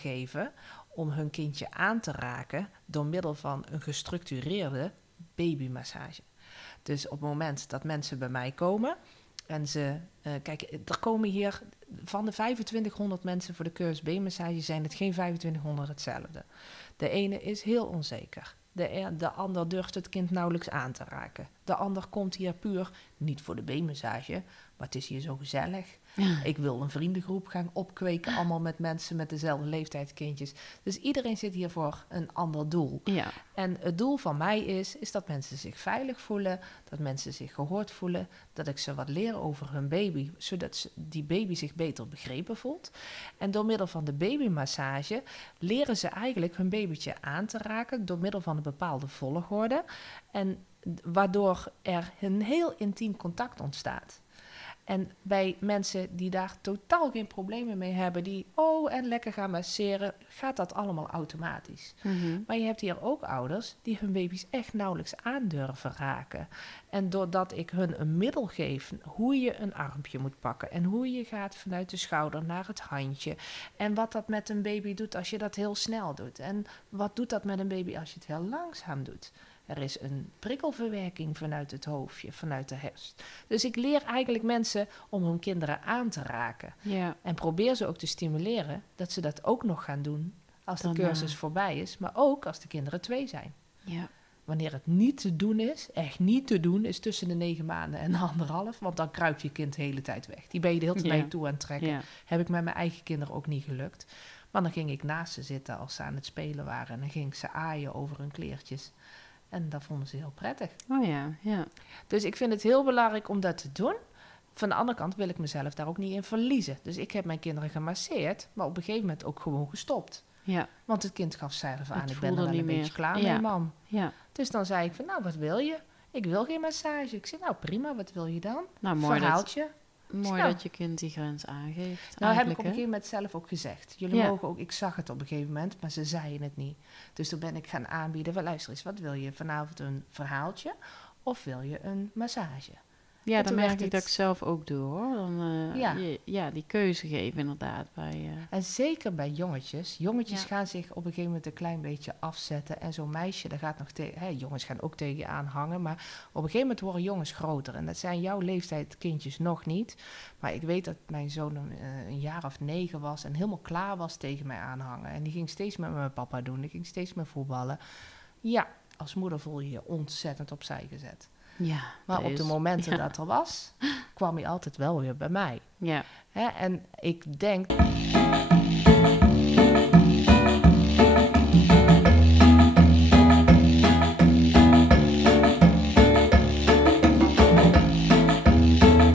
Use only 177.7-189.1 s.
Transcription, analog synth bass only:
177.79 A1
178.50 A1
178.86 A1
179.21 D2
179.92 D2
180.29 D2
180.64 D2
181.35 D2
181.70 D2
182.05 E2
182.76 E2
183.12 E2
183.48 E2
184.19 E2
184.55 E2
184.91 D2
185.61 D2
185.97 D2
186.32 D2
187.03 D2
187.39 D2
187.75 A1
188.46 E2
188.82 E2

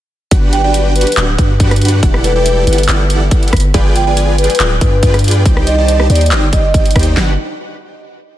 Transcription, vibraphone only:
0.53 G5
0.64 D5
0.96 B4
1.07 B4
2.24 B4
2.36 B4
3.96 G5
4.07 D5
4.38 B4
4.50 B4
4.81 B4
4.92 B4
5.67 D#5
5.78 D#5
6.10 D5
6.53 D#5
6.64 D#5

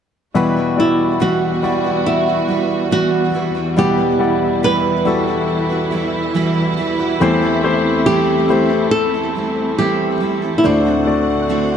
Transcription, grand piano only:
0.34 E2 B2 G3 E4 F#4 B4
0.77 G3 E4 F#4 D5
1.63 G3 E4 F#4 D5
3.77 E2 B2 G3 E4 D5 F#5
4.19 G3 E4 D5 F#5
5.05 G3 E4 F#4 A4
7.20 E2 E3 A3 E4 G4 C5
7.63 A3 E4 G4 C5
8.49 A3 E4 G4 C5
10.63 D2 A2 A3 D4 F#4 C5
11.06 A3 D4 F#4 D5

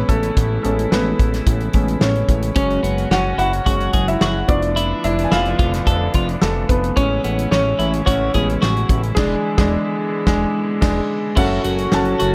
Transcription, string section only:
Already playing: C#3 E3 E4
2.54 G#2 F#3 C#4 F#4
4.47 D3 F3 A3 B3 D4
6.96 C#3 E3 G#3 C#4 E4
9.16 D3 G#3 B3
11.37 A2 C#3 F#3 C#4 F#4

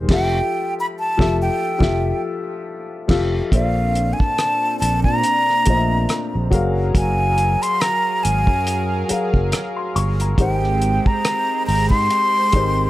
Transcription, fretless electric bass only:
0.09 F1
1.20 F1
1.81 F1
3.10 F1
3.53 A#1
4.82 A#1
5.05 A#2
5.68 A#1
6.35 A#1
6.52 F#1
6.95 F#1
8.25 G#1
8.48 F#2
9.11 muted fretless electric bass stroke
9.35 F#1
9.96 G1
10.39 G#1
11.68 G#1
11.91 G#2
12.54 G#1

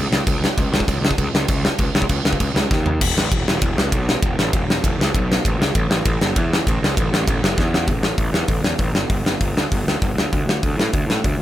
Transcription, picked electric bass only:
0.11 C#2
0.27 C#2
0.58 C#2
0.72 C#2
0.88 C#2
1.01 C#2
1.18 C#2
1.34 C#2
1.49 C#2
1.79 C#2
1.95 C#2
2.09 C#2
2.25 C#2
2.41 C#2
2.54 C#2
2.71 D#2
3.01 E1
3.15 A1
3.32 E1
3.46 E1
3.62 E1
3.77 C#2
3.93 B1
4.22 E1
4.38 A1
4.53 E1
4.66 E1
4.84 E1
4.98 C#2
5.15 B1
5.45 A1
5.59 C#2
5.75 A1
5.89 A1
6.05 A1
6.21 F#1
6.36 E2
6.67 A1
6.82 C#2
6.97 A1
7.12 A1
7.28 A1
7.42 F#1
7.58 E2
7.88 A1
8.01 A1
8.18 A1
8.32 E2
8.48 A1
8.61 E2
8.79 A1
8.93 G1
9.10 G1
9.24 G1
9.41 G1
9.53 D2
9.72 G1
9.85 D2
10.02 G1
10.14 D2
10.33 D2
10.46 D2
10.64 D2
10.77 A2
10.93 D2
11.06 A2
11.25 D2
11.38 D2

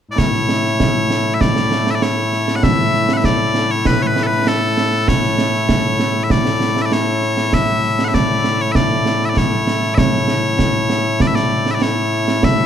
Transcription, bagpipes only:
0.11 A2 A3 E4 D5
0.18 C#5
1.34 E5
1.41 D5
1.91 E5
1.95 D5
2.02 C#5
2.56 F#5
2.63 E5
3.13 E5 F#5
3.25 D5
3.71 C#5
3.87 B4
4.03 C#5
4.07 B4
4.23 A4 B4
4.47 A4
5.08 C#5
6.24 E5
6.31 D5
6.82 D5 E5
6.93 C#5
7.54 E5
8.04 E5 F#5
8.14 D5
8.61 C#5
8.72 D5 E5
9.26 D5 E5
9.37 C#5
9.95 C#5 E5
11.21 D5
11.27 E5
11.35 D5
11.71 D5 E5
11.82 C#5
12.44 E5

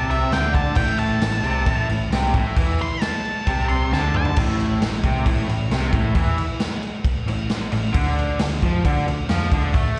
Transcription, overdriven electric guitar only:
Already playing: C3
0.34 D3
0.78 A2
1.23 A2
1.44 C3
1.67 A2
1.90 A2
2.13 C3
2.35 A2
2.58 E3
3.48 C3
3.93 D3
4.38 A2
4.82 A2
5.04 C3
5.26 A2
5.49 A2
5.72 C3
5.93 A2
6.16 E3
7.29 A2
7.73 A2
7.93 D3
8.40 D3
8.63 F3
8.85 D3
9.08 D3
9.29 F3
9.53 D3
9.74 A3

